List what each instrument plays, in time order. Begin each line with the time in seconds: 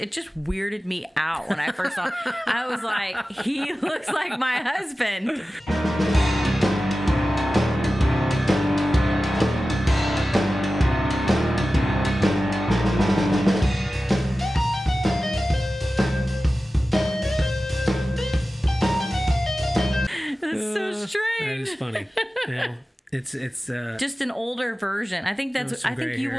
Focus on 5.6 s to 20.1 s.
5.67 picked electric bass D#2, overdriven electric guitar D#3 A#3 D#4, snare
5.84 snare
5.99 snare
6.08 snare
6.14 picked electric bass C1, overdriven electric guitar C2 G2 C3, kick, crash
6.44 picked electric bass C1, overdriven electric guitar C2 G2, ride
6.61 picked electric bass G1, overdriven electric guitar G2 D3 G3, snare, ride
6.91 ride
7.07 picked electric bass C1, overdriven electric guitar C2 G2 C3, kick, ride
7.37 ride
7.54 picked electric bass D#1, overdriven electric guitar D#2 A#2 D#3, snare, ride
7.84 picked electric bass C1, overdriven electric guitar C2 G2, ride
8.00 picked electric bass C1, overdriven electric guitar C2 G2 C3, kick, ride
8.30 picked electric bass C1, overdriven electric guitar C2 G2, ride
8.47 picked electric bass G1, overdriven electric guitar G2 D3 G3, snare, ride
8.78 ride
8.94 picked electric bass C1, overdriven electric guitar C2 G2 C3, kick, ride
9.24 ride
9.34 snare
9.40 picked electric bass D#1, overdriven electric guitar D#2 A#2 D#3, snare, ride
9.70 picked electric bass C1, overdriven electric guitar C2 G2, ride
9.86 picked electric bass C1, overdriven electric guitar C2 G2 C3, kick, crash
10.17 picked electric bass C1, overdriven electric guitar C2 G2, ride
10.33 picked electric bass G1, overdriven electric guitar G2 D3 G3, snare, ride
10.64 ride
10.80 picked electric bass C1, overdriven electric guitar C2 G2 C3, kick, ride
11.10 ride
11.27 picked electric bass D#1, overdriven electric guitar D#2 A#2 D#3, snare, ride
11.57 picked electric bass C1, overdriven electric guitar C2 G2, ride
11.74 picked electric bass C1, overdriven electric guitar C2 G2 C3, kick, ride
12.04 picked electric bass C1, overdriven electric guitar C2 G2, ride
12.20 picked electric bass G1, overdriven electric guitar G2 D3 G3, snare, ride
12.52 ride
12.68 picked electric bass A#1, overdriven electric guitar A#2 F3 A#3, snare
12.85 snare
12.97 picked electric bass G1, overdriven electric guitar G2 D3 G3, snare
13.08 snare
13.17 snare
13.32 snare
13.47 snare
13.55 snare
13.62 picked electric bass C1, kick, crash
13.93 picked electric bass C1, open hi-hat
14.09 picked electric bass C2, snare, open hi-hat
14.39 electric slide guitar G5, open hi-hat
14.56 electric slide guitar A#5, kick, open hi-hat
14.74 electric slide guitar G5
14.86 picked electric bass C1, electric slide guitar F#5, kick, open hi-hat
15.03 picked electric bass C1, electric slide guitar F5, snare, open hi-hat
15.23 electric slide guitar D#5
15.33 picked electric bass C1, open hi-hat
15.38 electric slide guitar F5
15.50 electric slide guitar C5, kick, open hi-hat
15.80 picked electric bass C1, open hi-hat
15.97 picked electric bass C2, snare, open hi-hat
16.27 open hi-hat
16.45 kick, open hi-hat
16.74 picked electric bass C1, kick, open hi-hat
16.92 picked electric bass C1, electric slide guitar D#5, snare, open hi-hat
17.22 picked electric bass C1, electric slide guitar D#5, open hi-hat
17.39 electric slide guitar C5, kick, open hi-hat
17.69 picked electric bass C1, open hi-hat
17.86 picked electric bass C2, snare, open hi-hat
18.16 electric slide guitar C5, open hi-hat
18.33 kick, open hi-hat
18.64 picked electric bass C1, kick, open hi-hat
18.68 electric slide guitar G5
18.81 picked electric bass C1, electric slide guitar A#5, snare, open hi-hat
19.00 electric slide guitar G5
19.11 picked electric bass C1, electric slide guitar F#5, open hi-hat
19.28 electric slide guitar F5, kick, open hi-hat
19.46 electric slide guitar D#5
19.58 picked electric bass C1, open hi-hat
19.63 electric slide guitar F5
19.75 picked electric bass C2, electric slide guitar D#5, snare, open hi-hat
19.93 electric slide guitar C5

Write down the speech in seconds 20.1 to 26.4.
That's so strange. is funny. yeah, it's it's uh, Just an older version. I think that's. I think you hair.